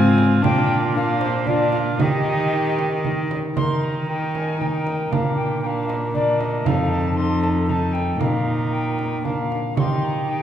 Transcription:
Already playing: G#2 C4 F4 C5 G#5
0.18 frame drum
0.42 A#2 D4 F4 G5, frame drum
0.95 D4 F4 A#4 F5
1.20 C5, frame drum
1.47 D4 F4 A#4 D5, frame drum
1.71 F5, frame drum
1.99 D#3 D#4 G4 D#5, frame drum
2.52 D#4 G4 A#4
2.79 frame drum
3.05 D#4 G4 A#4, frame drum
3.31 frame drum
3.53 D#3 A#3 D#4 A#4 C6, frame drum
3.58 A#4
3.84 A#5
4.09 D#4 A#4 G5
4.35 G#5, frame drum
4.57 A#3 D#4 A#4 G5
4.61 frame drum
4.66 G#5
4.74 G5
4.87 frame drum
5.09 A#2 A#3 D4 A#4 F5, frame drum
5.13 A#4
5.36 G5
5.62 D4 A#4 G5
5.67 F5
5.88 D#5, frame drum
6.14 D4 A#4 D5, frame drum
6.40 D#5, frame drum
6.64 F2 C4 D#4 A4 F5, frame drum
6.91 A5
7.16 D#4 A4 C6
7.42 A5, frame drum
7.68 D#4 A4 A5 A#5, frame drum
7.93 G5, frame drum
8.17 A#2 A#3 D#4 A#4 F5, frame drum
8.72 G5
8.99 frame drum
9.22 A#3 D4 A#4 F5, frame drum
9.52 frame drum
9.74 D#3 A#3 D#4 G4 C#6, frame drum
9.80 C6
10.04 A#5
10.28 D#4 G4 G5

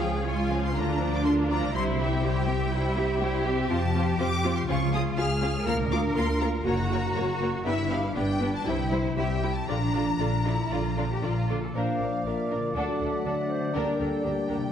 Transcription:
Already playing: C#2 C#3 C#4 G#4 F5
0.01 F3 C#4 F4 G#4 F5 G5
0.14 G#4
0.26 G#3 F4 C#5 G#5 C#6
0.39 F5
0.50 F3 C#4 G#4 F5
0.63 C#5 C6
0.75 D2 D3 D4 F4 A#4 A#5
0.88 D4
0.99 F3 D4 F4 D5
1.12 A#4 D6
1.24 D3 D4 F4 A#4 A#5 C6
1.38 F5
1.49 F3 D4 F4 D5 A#5
1.62 A#4
1.73 C2 C3 G3 E4 C5 C6
1.86 C4
1.97 C4 E4 G4 G5
2.01 E5
2.11 G4
2.22 G3 E4 G4 C5 C6
2.36 E5
2.47 C4 G4 E5
2.61 C5
2.71 C3 G3 E4 C5
2.86 C4
2.96 C4 E4 G4 E5
3.11 G4
3.21 G3 E4 G4 C5 C6
3.34 E5
3.46 C4 G4 E5
3.60 C5
3.69 F2 C4 F4 C5 A5
3.84 C3
3.95 C4 F4 C5
4.08 C5
4.18 F2 C4 F4 C5 C6 D6
4.32 F5
4.44 C4 F4 C5
4.56 C5 C6
4.68 C#2 C#3 C#4 F4 G#4 F5 C#6
4.80 C#4
4.92 C#4 F4 G#4 F5 D#6
5.05 G#4
5.17 C#2 C#4 F4 G#4 F5 C#6 F6
5.30 F5
5.42 C#4 F4 G#4 F5
5.55 C#5
5.65 D2 D3 A#3 F4 A#4 F5 F6
5.79 D4
5.91 A#3 F4 A#4 F5 D6
6.04 A#4
6.15 D2 A#3 F4 A#4 F5 A#5 C6
6.29 F5
6.40 A#3 F4 A#4 F5 A#5
6.55 F4
6.64 F#1 F#2 A#3 F#4 A#4 C#5 A#5
6.81 C#3
6.90 A#3 F#4 A#4 C#5
7.05 A#4
7.16 F#1 A#3 F#4 A#4 C#5 A#5
7.30 F#5
7.41 A#3 F#4 A#4 C#5
7.55 F#4
7.65 G1 G2 B3 D4 E4 G4 B4 E5
7.79 D3
7.89 B3 D4 G4 B4 F5
8.03 B4
8.15 G1 B3 D4 G4 B4 G5 D6
8.29 D5
8.39 B3 D4 G4 B4
8.54 D5 A5
8.65 C2 C3 G3 E4 C5 G5
8.79 G3
8.90 G3 E4 C5
9.06 C5
9.16 C2 G3 E4 G4 C5 E5 C6
9.30 E5
9.36 G5
9.43 G3 E4 C5
9.54 E4 A5
9.68 A#1 A#2 D3 D4 F4 D5 A#5
9.83 F3
9.94 D3 D4 F4 D5
10.09 D5
10.19 A#1 D3 D4 F4 D5 F6
10.35 F5
10.44 D3 D4 E4 F4 D5
10.60 F5
10.71 A#1 A#2 D3 D4 F4 D5
10.87 F3
10.97 D3 D4 F4 D5
11.11 G4 D5
11.23 A#1 D3 D4 F4 D5 F6
11.37 F5
11.50 D3 D4 F4 D5
11.57 A#2
11.61 D4 A4 F5
11.66 F4
11.70 A#3 F4 F5
11.75 A#1 A#2 F3 D4 A#4 C5 D5 F5
12.00 A#1 A#2 D4 A#4
12.25 A#1 A#2 D4 A#4 E5
12.50 A#1 A#2 D4 A#4 D5
12.58 D3
12.62 D4
12.67 F#4
12.71 D2 A3 D4 A4 D5
12.76 D3 F#3 D4 A4 F#5
13.00 D2 D3 D4 A4 E5
13.25 D2 D3 D4 A4 D5
13.50 C5
13.58 D3
13.63 D4
13.67 G4
13.72 D2 D3 G3 A#3 D4 A#4 D5 G5
13.99 D2 D3 D4 A4 A#4
14.23 D2 D3 D4 G4 A#4 D5
14.49 D2 D3 D4 A#4
14.57 C3
14.61 E4
14.65 G4

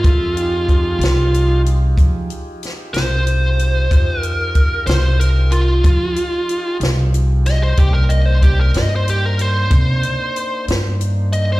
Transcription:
Already playing: F4
0.04 F2 F4 G#4 A4 E5, kick, closed hi-hat
0.36 D#4 F4 G4 G#4, closed hi-hat
0.69 kick, closed hi-hat
0.99 C2, closed hi-hat
1.04 snare
1.34 closed hi-hat
1.66 closed hi-hat
1.98 F3, kick, closed hi-hat
2.30 closed hi-hat
2.63 snare, closed hi-hat
2.94 C2 C5, snare, closed hi-hat
3.27 closed hi-hat
3.59 closed hi-hat
3.91 F2 D#4 F4 G4 G#4, kick, closed hi-hat
4.20 A#4, closed hi-hat
4.55 kick, closed hi-hat
4.86 C2 C5, snare, closed hi-hat
5.20 A#4, closed hi-hat
5.51 F4, closed hi-hat
5.84 F3, kick, closed hi-hat
6.16 closed hi-hat
6.49 closed hi-hat
6.80 C2, snare, closed hi-hat
7.14 closed hi-hat
7.46 D#5, snare, closed hi-hat
7.63 C5
7.77 C2 A#3 D4 D#4 G4 C5, kick, closed hi-hat
7.94 A#4
8.09 D#5, closed hi-hat
8.25 C5
8.42 G4, kick, closed hi-hat
8.61 A#4
8.74 G2 D#5, snare, closed hi-hat
8.96 C5
9.08 G4, closed hi-hat
9.26 A#4
9.39 C5, closed hi-hat
9.70 C3, kick, closed hi-hat
10.03 closed hi-hat
10.36 closed hi-hat
10.68 G2, snare, closed hi-hat
11.01 closed hi-hat
11.33 D#5, closed hi-hat
11.52 C5

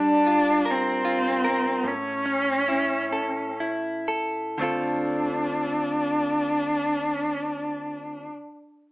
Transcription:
Already playing: G3 D4
0.27 F4
0.66 A#4
0.70 C4
1.05 F4
1.45 A#4
1.84 A2 C#4
2.26 C#4
2.68 E4
3.13 A4
3.60 E4
4.08 A4
4.58 D3 A3 C4
4.62 D4 F4 A4

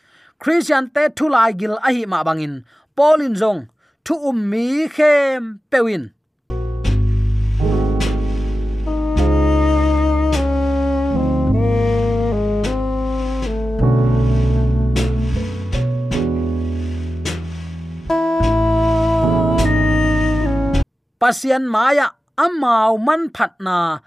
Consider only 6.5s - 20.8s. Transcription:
Already playing: A#1 D#3 F#3 A#3 C#4 F4 A#4 C5
6.50 F#4
6.84 G#1, brush sweep, snare
7.60 D#3 G#3
7.65 A3 C4
7.72 F#4
8.00 brush sweep, snare, hi-hat pedal
8.87 D#4
9.16 C#2 C#3 F4 G#4 C5, brush sweep, snare
10.32 C#4, brush sweep, snare, hi-hat pedal
11.11 D2 F3 C4
11.16 C4 D#4
11.47 G#1, brush sweep
11.53 A#3
12.33 G#3
12.63 C4, brush sweep, snare, hi-hat pedal
13.42 snare
13.46 A3
13.79 B1 D3 A3 B3 C#4, brush sweep
13.83 F#4
14.96 A4, brush sweep, snare, hi-hat pedal
15.33 F#2 B4
15.72 B2 C#5, snare
16.11 E2 E3 G#3 B3 D4 F#4, brush sweep, snare
17.25 brush sweep, snare, hi-hat pedal
18.05 muted upright bass stroke
18.09 E4
18.40 A1, brush sweep, snare
19.22 B2 E3 C#4 G#4 A4
19.57 G#1, brush sweep, snare, hi-hat pedal
19.65 D#4
20.40 E4
20.46 C#4
20.73 E1, brush sweep, snare

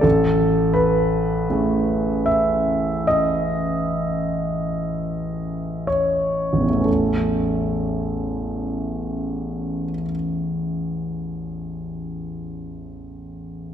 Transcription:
0.01 A1 A4
0.74 B4
1.50 E3 A3 C#4 G#4
2.26 E5
3.07 D#5
5.87 C#5
6.53 A1
6.58 E2
6.64 E3
6.70 A3
6.75 B3
6.81 C#4
6.85 A4

